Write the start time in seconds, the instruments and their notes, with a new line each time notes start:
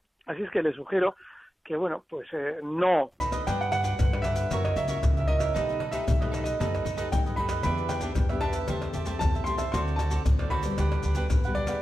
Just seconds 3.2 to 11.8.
Already playing: upright bass D#2, nylon-string guitar D#3 A3 B3 F#4
3.20 cavaquinho D#4 A4 B4 D#5, grand piano B5, pandeiro, maracas
3.32 nylon-string guitar D4 F#4 B4, cavaquinho A4 B4 D#5, pandeiro, tamborim, maracas, surdo
3.47 upright bass G2, nylon-string guitar G3, cavaquinho D4 G4 B4 F#5, grand piano G5, pandeiro, tamborim, maracas, surdo
3.61 grand piano F#5, pandeiro, maracas
3.72 cavaquinho D4 G4 B4 F#5, grand piano F#5, pandeiro, tamborim, maracas
3.83 cavaquinho D4 G4 B4 F#5, nylon-string guitar D4 F#4 B4, pandeiro, maracas, surdo
3.99 upright bass G2, nylon-string guitar D3, pandeiro, tamborim, maracas, surdo
4.13 nylon-string guitar D4 F#4 B4, cavaquinho G4 B4 F#5, pandeiro, tamborim, maracas
4.22 cavaquinho D4 G4 B4 F#5, grand piano E5, pandeiro, tamborim, maracas
4.36 cavaquinho G4 B4 F#5, pandeiro, maracas
4.51 upright bass F#2, nylon-string guitar F#3 C#4 E4 A#4, cavaquinho F#4 A#4 C#5 E5, pandeiro, tamborim, maracas, surdo
4.64 grand piano D#5, pandeiro, tamborim, maracas, surdo
4.76 upright bass C#2, cavaquinho F#4 A#4 C#5 E5, grand piano E5, pandeiro, maracas
4.88 nylon-string guitar C#4 E4 A#4, cavaquinho F#4 A#4 C#5 E5, pandeiro, maracas, surdo
5.03 upright bass C#2, nylon-string guitar C#3, pandeiro, tamborim, maracas, surdo
5.17 cavaquinho A#4 C#5 E5, grand piano E5, pandeiro, maracas
5.28 nylon-string guitar C#4 E4 A#4, cavaquinho F#4 A#4 C#5 E5, grand piano D#5, pandeiro
5.39 cavaquinho A#4 C#5 E5, pandeiro, tamborim, maracas, surdo
5.54 upright bass B1, nylon-string guitar B2 A3 D#4 G4, cavaquinho D#4 A4 B4 D#5, pandeiro, tamborim, maracas, surdo
5.69 pandeiro, maracas
5.79 cavaquinho D#4 A4 B4 D#5, pandeiro, tamborim
5.92 nylon-string guitar A3 D#4 G4, cavaquinho D#4 A4 B4 D#5, grand piano E5, pandeiro, maracas, surdo
6.08 upright bass B1, pandeiro, tamborim, maracas, surdo
6.21 nylon-string guitar A3 D#4 G4, cavaquinho A4 B4 D#5, pandeiro, tamborim, maracas
6.31 cavaquinho D#4 A4 B4 D#5, pandeiro, tamborim, maracas
6.44 cavaquinho A4 B4 D#5, grand piano D#5, pandeiro, maracas
6.59 upright bass F#2, nylon-string guitar B2 A3 D#4 G4, cavaquinho D#4 A4 B4 D#5, pandeiro, tamborim, maracas, surdo
6.75 pandeiro, tamborim, maracas, surdo
6.85 upright bass F#2, cavaquinho D#4 A4 B4 D#5, pandeiro, maracas
6.97 nylon-string guitar A3 D#4 G4, cavaquinho D#4 A4 B4 D#5, pandeiro, maracas, surdo
7.12 upright bass G2, nylon-string guitar F#3, grand piano G5, pandeiro, tamborim, maracas, surdo
7.26 cavaquinho A4 B4 D#5, pandeiro, maracas
7.36 upright bass F#2, nylon-string guitar A3 D#4 G4, cavaquinho D#4 A4 B4 D#5, grand piano B5, pandeiro
7.49 cavaquinho A4 B4 D#5, pandeiro, tamborim, maracas, surdo
7.63 upright bass E2, nylon-string guitar E3 B3 D4 G4, cavaquinho D4 G4 B4 E5, grand piano B5, pandeiro, tamborim, maracas, surdo
7.78 pandeiro, maracas
7.89 cavaquinho D4 G4 B4 E5, grand piano G5, pandeiro, tamborim, maracas
8.01 nylon-string guitar B3 D4 G4, cavaquinho D4 G4 B4 E5, pandeiro, maracas, surdo
8.15 upright bass E2, nylon-string guitar B2, pandeiro, tamborim, maracas, surdo
8.29 nylon-string guitar B3 D4 G4, cavaquinho G4 B4 E5, pandeiro, tamborim, maracas
8.41 cavaquinho D4 G4 B4 E5, grand piano A5, pandeiro, tamborim, surdo
8.53 cavaquinho G4 B4 E5, pandeiro, maracas
8.68 upright bass E2, nylon-string guitar E3 A3 C4 G4, cavaquinho G4 C5 E5 A5, pandeiro, tamborim, maracas, surdo
8.82 pandeiro, tamborim, maracas, surdo
8.93 upright bass E2, cavaquinho G4 C5 E5 A5, pandeiro, maracas
9.06 nylon-string guitar A3 C4 G4, cavaquinho G4 C5 E5 A5, pandeiro, maracas, surdo
9.19 upright bass E2, nylon-string guitar E3, grand piano A5, pandeiro, tamborim, maracas, surdo
9.35 cavaquinho C5 E5 A5, pandeiro, maracas
9.44 nylon-string guitar A3 C4 G4, cavaquinho G4 C5 E5 A5, grand piano C6, pandeiro, maracas
9.58 cavaquinho C5 E5 A5, pandeiro, tamborim, maracas, surdo
9.72 upright bass D2, nylon-string guitar D3 A3 C4 F#4, cavaquinho F#4 A4 C5 D5, grand piano C6, pandeiro, tamborim, maracas, surdo
9.88 pandeiro, maracas
9.96 cavaquinho F#4 A4 C5 D5, grand piano A5, pandeiro, tamborim, maracas
10.10 nylon-string guitar A3 C4 F#4, cavaquinho F#4 A4 C5 D5, pandeiro, maracas, surdo
10.26 upright bass D2, nylon-string guitar A2, pandeiro, tamborim, maracas, surdo
10.39 nylon-string guitar A3 C4 F#4, cavaquinho A4 C5 D5, pandeiro, tamborim, maracas
10.50 cavaquinho F#4 A4 C5 D5, grand piano B5, pandeiro, tamborim, surdo
10.63 nylon-string guitar G3 B3 F#4, cavaquinho A4 C5 D5, pandeiro, maracas
10.78 upright bass D2, nylon-string guitar D3, cavaquinho D4 G4 B4 F#5, pandeiro, tamborim, maracas, surdo
10.92 pandeiro, tamborim, maracas, surdo
11.03 upright bass D2, cavaquinho D4 G4 B4 F#5, pandeiro, maracas
11.15 nylon-string guitar G3 B3 F#4, cavaquinho D4 G4 B4 F#5, pandeiro, maracas, surdo
11.30 upright bass D#2, nylon-string guitar D3, pandeiro, tamborim, maracas, surdo
11.44 nylon-string guitar G3 B3 F#4, cavaquinho G4 B4 F#5, pandeiro, maracas
11.55 cavaquinho D4 G4 B4 F#5, grand piano D5, pandeiro
11.67 nylon-string guitar B3 D4 G#4, cavaquinho G4 B4 F#5, pandeiro, tamborim, maracas, surdo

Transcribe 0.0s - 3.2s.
Así es que le sugiero que, bueno, pues eh, no